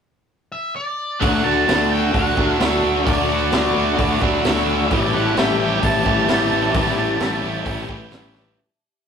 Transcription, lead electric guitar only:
0.52 E5
0.76 D5
1.20 F#5
1.44 A5
1.91 G5
2.15 F#5
2.60 E5
3.05 D5
4.22 E5
4.92 D5
5.14 F#5
5.38 G5
5.60 G5
5.84 A5

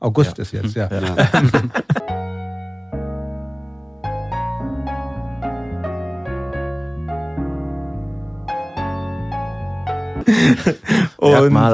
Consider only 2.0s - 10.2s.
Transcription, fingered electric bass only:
2.09 F#2
2.93 C#2
4.04 G#1
4.31 A#1
4.74 C#2
5.16 A#1
5.71 F2
6.27 C2
6.54 C#2
6.96 D#2
7.38 C#2
7.94 G#1
8.77 F#1
9.19 A1
9.61 F#1
10.16 C#2

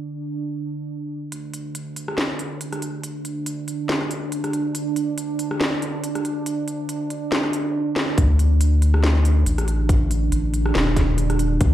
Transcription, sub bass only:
1.32 D2
2.18 F1
2.82 D2
3.68 A1
4.11 D2
4.75 D2
5.61 F1
6.25 D2
7.11 D2
8.18 D2
9.46 A1
10.32 A1
10.75 D#1
11.61 D2

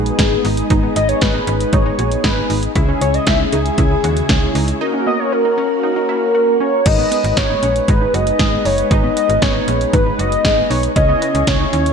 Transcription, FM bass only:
Already playing: A#1
0.19 G#1
0.45 G#1
0.70 G#1
0.96 G#1
1.22 G#1
1.47 G#1
1.73 G#1
1.99 A#1
2.24 G#1
2.50 G#1
2.76 C#2
3.01 C#2
3.27 C#2
3.53 C#2
3.78 C#2
4.04 D#2
4.29 C#2
4.55 C#2
6.86 G#1
7.24 G#1
7.37 G#1
7.63 A#1
7.88 G#1
8.14 F#1
8.39 G#1
8.65 F#1
8.91 G#1
9.29 G#1
9.42 G#1
9.68 A#1
9.93 G#1
10.19 F#1
10.45 G#1
10.70 B1
10.96 C#2
11.35 C#2
11.47 C#2
11.73 D#2

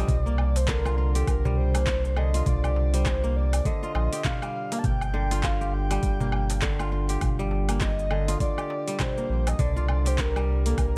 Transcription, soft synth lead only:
Already playing: D#5
0.09 D#5
0.20 D5
0.56 C5
0.68 A#4
1.16 A4
1.28 A#4
1.57 C5
2.17 D#5
2.47 D5
2.94 C5
3.36 D5
3.66 D#5
4.25 F5
4.79 A5
4.85 G5
5.44 F5
5.74 G5
7.81 D#5
8.41 D5
8.94 D5
9.00 C5
9.48 D#5
9.60 D5
10.08 C5
10.20 A#4
10.67 A4
10.79 A#4

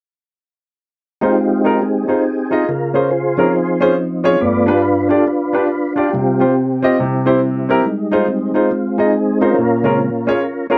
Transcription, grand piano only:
1.21 D#4 F4 G#4 C5
1.64 D#4 F4 G#4 A#4
2.08 D#4 F4 G#4 C5
2.51 D#4 F4 G#4 D#5
2.69 C#3
2.94 C#4 F4 G#4 C5
3.38 C#4 F4 G#4 A#4
3.81 C#4 F4 G#4 C5
4.24 C#4 F4 G#4 C#5
4.41 G2
4.66 D4 F4 G4 B4
5.09 D4 F4 G4 D5
5.53 D4 F4 G4 B4
5.96 D4 F4 G4 D5
6.14 C3
6.40 C4 F4 G4 C5
6.82 C4 F4 G4 D#5
7.00 C3
7.26 C4 E4 G4 C5
7.69 C4 E4 G4 A#4
8.12 D#4 F4 G#4 C5
8.54 D#4 F4 G#4 C5
8.98 D#4 F4 G#4 D#5
9.41 D#4 F4 G#4 C5
9.58 A#2
9.84 C#4 F4 G#4 A#4
10.27 C#4 F4 G#4 C#5
10.70 C#4 F4 G#4 A#4

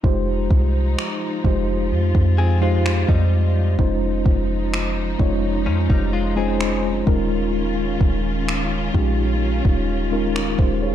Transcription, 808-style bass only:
0.04 F1
0.51 C2
1.44 F1
1.91 F2
2.15 F2
3.09 F2
3.79 F1
4.26 F1
5.19 F1
5.66 F2
5.90 F1
7.07 D#1
8.01 D#1
8.95 A#1
9.65 D#1
10.59 D#1

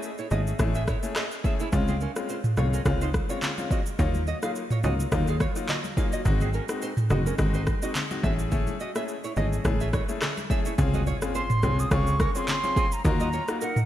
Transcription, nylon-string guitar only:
0.19 E4 C#5
0.31 F#4 D#5
0.75 G#4 E5
0.88 E4 C#5
1.16 G#4 D#5
1.45 G#4 E5
1.60 E4 C#5
1.88 C4 G#4
2.01 C#4 A#4
2.29 F4 C5
2.58 F4 C#5
2.73 C#4 A#4
3.02 D#4 C5
3.30 F4 C#5
3.71 F#4 D#5
3.99 F4 C#5
4.28 F#4 D#5
4.43 G#4 F5
4.71 F4 C#5
4.84 F#4 D#5
5.28 G#4 F5
5.41 F4 C#5
5.69 F#4 D#5
5.97 G#4 F5
6.13 F#4 D#5
6.41 C4 G#4
6.54 C#4 A#4
6.82 D#4 C5
7.11 F#4 D#5
7.26 C#4 A#4
7.55 D#4 C5
7.83 F#4 D#5
8.24 G#4 E5
8.52 E4 C#5
8.81 F#4 D#5
8.96 G#4 E5
9.24 E4 C#5
9.37 F#4 D#5
9.81 G#4 E5
9.94 E4 C#5
10.22 G#4 D#5
10.50 G#4 E5
10.66 E4 C#5
10.94 F#4 D#5
11.07 F4 C#5
11.35 F4 C5
12.20 C#4 A#4
12.77 C4 G#4
13.21 F#4 D#5
13.33 F4 C#5
13.62 D#4 A#4

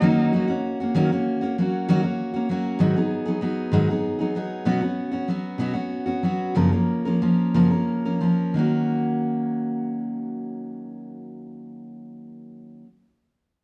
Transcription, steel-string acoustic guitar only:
0.01 D#3 F#3 A#3 C#4 F#4
0.33 F#3 A#3 C#4 F#4
0.48 A#3 C#4 F#4
0.80 A#3 C#4 F#4
0.94 D#3 F#3 A#3 C#4 F#4
1.12 A#3 C#4 F#4
1.41 A#3 C#4 F#4
1.58 F#3 A#3 C#4 F#4
1.88 D#3 F#3 A#3 C#4 F#4
2.02 A#3 C#4 F#4
2.34 A#3 C#4 F#4
2.49 F#3 A#3 C#4 F#4
2.79 G#2 D#3 F#3 B3 D#4 G#4
2.96 F#3 B3 D#4 G#4
3.25 F#3 B3 D#4 G#4
3.41 F#3 B3 D#4 G#4
3.72 G#2 D#3 F#3 B3 D#4 G#4
3.89 F#3 B3 D#4 G#4
4.19 F#3 B3 D#4 G#4
4.35 F#3 B3 D#4 G#4
4.65 B2 F#3 B3 C#4 F#4
4.81 B3 C#4 F#4
5.11 B3 C#4 F#4
5.28 F#3 B3 C#4 F#4
5.58 B2 F#3 B3 C#4 F#4
5.73 B3 C#4 F#4
6.06 B3 C#4 F#4
6.23 F#3 B3 C#4 F#4
6.55 F#2 C#3 F3 A#3 C#4 A#4
6.71 F3 A#3 C#4 A#4
7.05 F3 A#3 C#4 A#4
7.22 F3 A#3 C#4 A#4
7.54 F#2 C#3 F3 A#3 C#4 A#4
7.70 F3 A#3 C#4 A#4
8.05 F3 A#3 C#4 A#4
8.21 F3 A#3 C#4 A#4
8.54 D#3 F#3 A#3
8.58 C#4 F#4

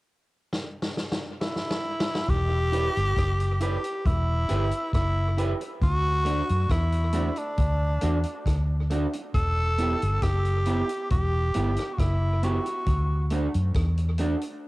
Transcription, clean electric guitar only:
2.72 E4 G4 B4
3.61 E4 G4 B4
4.49 E4 G4 B4
5.37 E4 G4 B4
5.61 muted clean electric guitar stroke
6.25 A3 D4 F#4
7.13 A3 D4 F#4
8.02 A3 D4 F#4
8.90 A3 D4 F#4
9.14 muted clean electric guitar stroke
9.78 B3 E4 G4
10.66 B3 E4 G4
11.55 B3 E4 G4
12.43 B3 E4 G4
12.66 muted clean electric guitar stroke
13.31 A3 D4 F#4
14.19 A3 D4 F#4

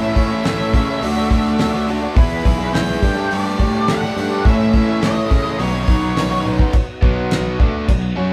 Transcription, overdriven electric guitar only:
Already playing: A2 E3 A3 C#4 E4
0.15 E3 A3 C#4 E4
0.30 A3 C#4 E4
0.45 A2 E3 A3 C#4 E4
0.73 E3 A3 C#4 E4
0.88 A3 C#4 E4
1.02 D3 A3 D4 F#4
1.16 A3 D4 F#4
1.30 D3 A3 D4 F#4
1.58 D3 A3 D4 F#4
1.73 A3 D4 F#4
1.88 D3 A3 D4 F#4
2.01 A3 D4 F#4
2.15 E3 B3 E4 G#4
2.44 E3 B3 E4 G#4
2.58 B3 E4 G#4
2.72 E3 B3 E4 G#4
3.02 G3 A3 D4 G4
3.16 A3 D4 G4
3.45 A3 D4 G4
3.59 G3 A3 D4 G4
3.88 G3 A3 D4 G4
4.02 A3 D4 G4
4.16 G3 A3 D4 G4
4.30 A3 D4 G4
4.45 A2 E3 A3 C#4 E4
4.73 E3 A3 C#4 E4
4.87 A3 C#4 E4
5.01 A2 E3 A3 C#4 E4
5.29 E3 A3 C#4 E4
5.44 A3 C#4 E4
5.59 B2 D#3 F#3 B3 D#4
5.73 F#3 B3 D#4
5.88 D#3 F#3 B3 D#4
6.16 B2 D#3 F#3 B3 D#4
6.30 F#3 B3 D#4
6.44 D#3 F#3 B3 D#4
6.58 F#3 B3 D#4
7.01 B2 F#3 B3
7.60 D3 A3 D4
7.88 B2 F#3
8.16 F#3 C#4 F#4

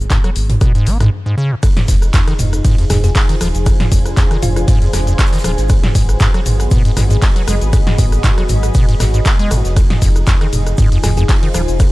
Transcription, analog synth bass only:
0.36 G#1
0.87 G#1
1.88 F1
2.39 F1
2.90 F1
3.41 D#1
3.55 F1
3.92 F1
4.43 F1
4.93 F1
5.44 D#1
5.58 G#1
5.95 G#1
6.46 G#1
6.97 G#1
7.48 F#1
7.61 G#1
7.99 G#1
8.49 G#1
9.00 G#1
9.51 G#1
9.65 F1
10.02 F1
10.53 F1
11.04 F1
11.54 D#1
11.68 F1

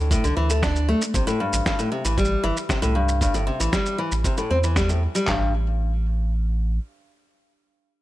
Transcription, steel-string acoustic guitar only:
0.11 A2
0.24 D3
0.37 E3
0.50 A3
0.63 D4
0.89 A3
1.14 C3
1.27 A2
1.40 G2
1.66 G2
1.79 A2
1.92 C3
2.05 E3
2.18 G3
2.44 E3
2.69 C3
2.82 A2
2.95 G2
3.21 G2
3.34 A2
3.47 C3
3.60 E3
3.73 G3
3.98 E3
4.24 C3
4.38 A2
4.51 C4
4.64 E3
4.76 G3
4.89 A2
5.15 G3
5.28 G2

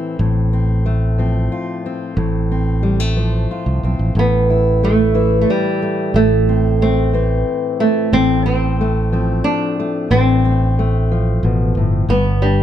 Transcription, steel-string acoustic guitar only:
Already playing: A2 E3 A3 C4 E4
0.20 A2
0.53 C4
0.86 A3
1.18 F3 C4
1.52 F4
1.86 C4
2.17 A2
2.51 C4
2.83 G3
3.00 A3
3.16 F3 C4
3.51 F4
3.84 C4
4.16 A2
4.50 E4
4.83 A3
5.15 E3 E4
5.82 A3
6.15 A2
6.49 C4
6.82 A3
7.13 E3 C4
7.81 A3
8.13 A2
8.47 C4
8.81 A3
9.12 F3 C4
9.80 A3
10.11 A2
10.45 C4
10.79 A3
11.11 F3
11.44 B2
11.77 A2
12.10 G2
12.43 D4

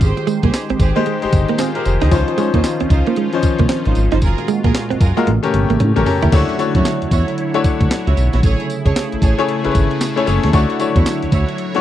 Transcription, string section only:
0.01 G4 G#4 C5
0.43 G4 G#4 C5
0.80 G4 G#4 C5
1.75 G4 G#4 C5
2.01 G4 G#4 C5
2.11 D#4 F4 C5
2.54 D#4 F4 C5
2.90 D#4 F4 C5
3.86 D#4 F4 C5
4.12 D#4 F4 C5
4.22 F4 G#4 A#4
4.64 F4 G#4 A#4
5.01 F4 G#4 A#4
5.96 C#4 G4 A#4
6.22 C#4 G4 A#4
6.32 E4 F#4 C#5
6.75 E4 F#4 C#5
7.11 E4 F#4 C#5
8.06 E4 F#4 C#5
8.33 E4 F#4 C#5
8.42 G#4 A4 C#5
8.85 G#4 A4 C#5
9.22 G#4 A4 C#5
10.17 G#4 A4 C#5
10.43 G#4 A4 C#5
10.53 E4 F#4 C#5
10.95 E4 F#4 C#5
11.32 E4 F#4 C#5

